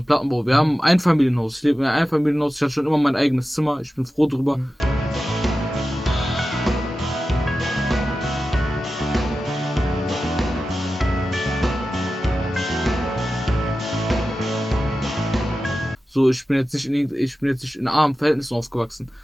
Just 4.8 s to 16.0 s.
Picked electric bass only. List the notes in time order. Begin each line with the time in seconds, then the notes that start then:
4.82 C#2
5.28 A1
5.74 C#2
6.06 E1
6.53 B1
7.00 E1
7.29 E1
7.76 C#2
8.23 C#2
8.53 D2
9.01 D2
9.48 D3
9.77 F#2
10.23 E2
10.69 F#2
11.01 F#2
11.46 C#2
11.94 F#2
12.25 F#2
12.70 E2
13.16 B1
13.47 A1
13.93 A1
14.40 A2
14.72 C#2
15.17 A1
15.65 F#1
15.81 E1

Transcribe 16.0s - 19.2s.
So, ich bin jetzt nicht in, ich bin jetzt nicht in armen Verhältnissen aufgewachsen.